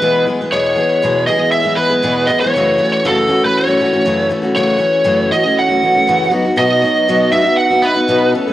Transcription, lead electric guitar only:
0.00 0.24 B4 medium
0.52 1.27 C#5 medium
1.27 1.51 D#5 medium
1.51 1.78 E5 medium
1.76 2.29 B4 medium
2.27 2.40 D#5 medium
2.41 2.92 C#5 medium
2.93 3.05 C#5 medium
3.06 3.44 A4 medium
3.45 3.56 B4 medium
3.57 4.28 C#5 medium
4.56 5.32 C#5 medium
5.32 5.57 D#5 medium
5.59 6.29 F#5 medium
6.59 7.32 D#5 medium
7.32 7.56 E5 medium
7.57 7.84 F#5 medium
7.82 8.30 B4 medium

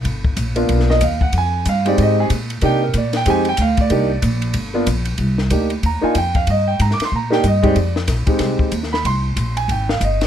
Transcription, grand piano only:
0.56 0.99 A#3 medium
0.56 0.98 B3 medium
0.56 0.99 D4 medium
0.56 0.99 F4 medium
0.90 1.02 D#5 medium
1.04 1.22 F5 medium
1.22 1.34 F#5 medium
1.38 1.66 G#5 medium
1.69 1.87 F5 medium
1.85 2.28 G#3 medium
1.85 2.28 C4 medium
1.85 2.28 D#4 medium
1.85 2.28 G4 medium
1.85 1.99 D5 medium
2.02 2.19 D#5 medium
2.20 2.27 G#4 medium
2.62 2.80 A#3 medium
2.62 2.80 D4 medium
2.62 2.80 D#4 medium
2.62 2.80 G4 medium
2.62 2.83 G5 medium
2.83 2.95 A#4 medium
2.97 3.15 D5 medium
3.17 3.28 G5 medium
3.26 3.44 G#3 medium
3.26 3.44 C4 medium
3.26 3.45 D#4 medium
3.26 3.45 G4 medium
3.30 3.47 G#5 medium
3.49 3.60 G5 medium
3.62 3.79 F5 medium
3.81 4.52 D5 medium
3.90 4.08 A#3 medium
3.90 4.08 D4 medium
3.90 4.09 D#4 medium
3.90 4.09 G4 medium
4.74 4.86 A#3 medium
4.74 4.86 B3 medium
4.74 4.86 D4 medium
4.74 4.86 F4 medium
5.51 5.69 A#3 medium
5.51 5.69 D4 medium
5.51 5.69 D#4 medium
5.51 5.69 G4 medium
5.86 6.04 A#5 medium
6.01 6.14 A#3 medium
6.01 6.14 D4 medium
6.01 6.14 D#4 medium
6.01 6.14 F4 medium
6.01 6.16 G#5 medium
6.18 6.36 G5 medium
6.36 6.48 F5 medium
6.50 6.68 D#5 medium
6.68 6.80 G5 medium
6.81 6.91 A#5 medium
6.93 7.02 D6 medium
7.05 7.14 C6 medium
7.16 7.33 A#5 medium
7.30 7.42 A#3 medium
7.30 7.42 D4 medium
7.30 7.43 D#4 medium
7.30 7.43 G4 medium
7.30 7.45 G5 medium
7.48 7.65 D#5 medium
7.62 7.74 G#3 medium
7.62 7.75 C4 medium
7.62 7.75 D#4 medium
7.62 7.75 G4 medium
7.62 7.95 D5 medium
8.26 8.69 G#3 medium
8.26 8.70 C4 medium
8.26 8.69 D#4 medium
8.26 8.70 G4 medium
8.93 9.05 B5 medium
9.06 9.53 C6 medium
9.57 9.69 G#5 medium
9.71 9.89 G5 medium
9.89 10.01 F5 medium
10.04 10.21 D#5 medium

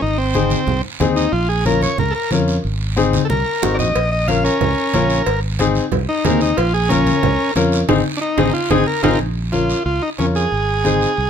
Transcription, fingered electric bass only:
0.02 0.54 G#1 medium
0.67 0.80 C2 medium
1.00 1.26 D#2 medium
1.33 1.85 A#1 loud
1.98 2.12 C#2 loud
2.31 2.57 F2 medium
2.65 3.17 G#1 medium
3.30 3.43 C2 medium
3.63 3.78 G#1 medium
3.79 3.94 A#1 medium
3.96 4.48 A#1 medium
4.61 4.74 C#2 medium
4.94 5.20 A#1 medium
5.27 5.79 G#1 loud
5.92 6.05 C2 medium
6.25 6.51 D#2 medium
6.58 7.10 A#1 loud
7.23 7.36 C#2 loud
7.56 7.82 F2 medium
7.89 8.01 G#1 loud
8.38 8.50 G#1 loud
8.70 8.83 G#1 loud
9.03 9.16 G#1 medium
9.20 9.73 A#1 medium
9.86 9.99 C#2 medium
10.19 10.45 F2 medium
10.52 11.05 G#1 medium
11.18 11.30 C2 medium

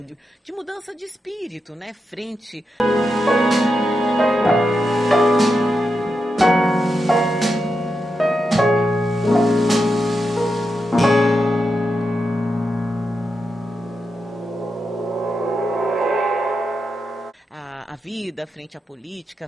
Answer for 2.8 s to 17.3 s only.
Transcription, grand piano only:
2.80 4.39 G#3 soft
2.80 4.41 B3 soft
2.80 4.44 D#4 soft
2.80 4.45 F4 soft
2.80 3.19 B4 medium
3.27 4.13 B4 medium
3.27 4.18 C#5 medium
4.19 4.45 C5 medium
4.19 4.48 D#5 medium
4.41 6.37 G#3 soft
4.41 6.38 B3 soft
4.41 6.39 D4 soft
4.46 5.11 F4 medium
4.46 5.09 D5 medium
4.46 6.04 F5 medium
5.11 6.38 F4 medium
5.11 6.38 G#4 medium
5.11 6.03 D5 medium
6.40 8.53 F3 soft
6.40 8.52 F#3 soft
6.40 8.53 A#3 soft
6.40 8.53 C#4 soft
6.40 7.09 A#4 medium
6.40 7.09 C#5 medium
6.40 7.04 F#5 medium
7.09 8.50 A#4 medium
7.09 8.50 C#5 medium
7.09 8.11 F5 medium
8.20 8.56 D#5 medium
8.58 9.33 F4 soft
8.58 9.67 G#4 soft
8.58 9.69 C#5 medium
9.24 10.96 G#3 soft
9.24 10.93 A#3 soft
9.31 10.99 C#4 soft
9.31 11.02 F4 medium
9.69 10.72 G#4 soft
10.36 11.31 A#4 soft
10.92 15.89 A#2 soft
10.92 15.92 A#3 soft
10.97 15.94 G#3 soft
10.97 15.98 C#4 soft
11.03 16.00 G#4 medium
11.03 15.97 C#5 medium

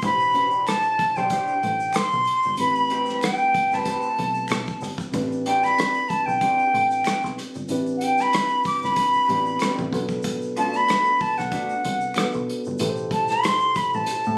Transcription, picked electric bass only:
0.03 0.63 A1 medium
1.00 muted picked electric bass stroke soft
1.17 1.29 B1 medium
1.63 1.91 A1 medium
1.95 muted picked electric bass stroke soft
2.13 2.25 B1 medium
2.45 2.60 G1 medium
2.60 3.19 A1 loud
3.55 muted picked electric bass stroke soft
3.73 3.85 G1 medium
4.19 4.47 B1 medium
4.50 4.66 B1 medium
4.82 5.10 G1 medium
5.14 5.73 A1 medium
6.10 muted picked electric bass stroke soft
6.27 6.40 B1 medium
6.74 7.02 A1 medium
7.05 muted picked electric bass stroke soft
7.24 7.36 B1 medium
7.55 7.69 G1 medium
7.69 8.29 A1 medium
8.66 muted picked electric bass stroke soft
8.83 8.95 G1 medium
9.15 muted picked electric bass stroke soft
9.29 9.57 A1 medium
9.79 9.91 A1 medium
9.93 10.84 B1 loud
11.21 muted picked electric bass stroke soft
11.39 11.51 B1 medium
11.85 12.13 C2 medium
12.17 muted picked electric bass stroke soft
12.35 12.46 B1 medium
12.67 12.79 G1 medium
12.80 13.39 A1 loud
13.76 muted picked electric bass stroke soft
13.94 14.06 A1 medium
14.27 14.37 A2 medium

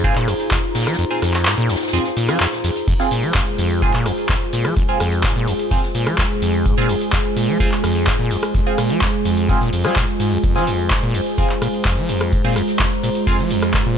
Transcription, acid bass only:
0.04 0.14 G#2 loud
0.16 0.29 A#2 loud
0.28 0.34 F2 medium
0.51 0.58 F2 medium
0.75 0.88 A#2 medium
0.87 0.97 F3 medium
0.99 1.05 F2 medium
1.22 1.48 F2 medium
1.46 1.56 G#2 loud
1.58 1.71 A#2 loud
1.70 1.76 F2 medium
1.93 2.00 F2 medium
2.17 2.30 A#2 medium
2.29 2.38 F3 medium
2.40 2.47 F2 medium
2.64 2.71 F2 medium
2.88 2.94 F2 medium
3.11 3.25 A#2 medium
3.23 3.33 F3 medium
3.35 3.41 F2 medium
3.58 3.84 F2 medium
3.82 3.92 G#2 loud
3.94 4.07 A#2 loud
4.06 4.12 F2 medium
4.29 4.36 F2 medium
4.53 4.67 A#2 medium
4.65 4.75 F3 medium
4.77 4.83 F2 medium
5.00 5.26 F2 medium
5.24 5.34 G#2 loud
5.36 5.49 A#2 loud
5.48 5.54 F2 medium
5.71 5.78 F2 medium
5.95 6.08 A#2 medium
6.07 6.16 F3 medium
6.19 6.25 F2 medium
6.42 6.67 F2 medium
6.66 6.75 G#2 loud
6.78 6.91 A#2 loud
6.89 6.96 F2 medium
7.13 7.19 F2 medium
7.37 7.50 A#2 medium
7.48 7.58 F3 medium
7.60 7.67 F2 medium
7.84 8.09 F2 medium
8.07 8.17 G#2 loud
8.19 8.32 A#2 loud
8.31 8.37 F2 medium
8.55 8.61 F2 medium
8.78 8.92 A#2 medium
8.90 9.00 F3 medium
9.02 9.08 F2 medium
9.25 9.51 F2 medium
9.49 9.59 G#2 loud
9.61 9.71 A#2 loud
9.73 9.86 F2 medium
9.85 9.98 G#3 medium
9.96 10.06 G#2 medium
10.20 10.33 G#2 medium
10.32 10.38 F2 loud
10.44 10.57 F2 medium
10.55 10.69 F3 medium
10.67 10.92 F2 medium
10.91 11.01 G#2 loud
11.03 11.16 A#2 loud
11.15 11.21 F2 medium
11.38 11.45 F2 medium
11.62 11.68 A#2 medium
11.85 11.99 F2 medium
11.97 12.10 F3 medium
12.09 12.34 F2 medium
12.33 12.42 G#2 loud
12.44 12.58 A#2 loud
12.56 12.63 F2 medium
12.80 12.86 F2 medium
13.03 13.10 A#2 medium
13.27 13.40 F2 medium
13.39 13.52 F3 medium
13.51 13.76 F2 medium
13.74 13.84 G#2 loud
13.86 13.98 A#2 loud

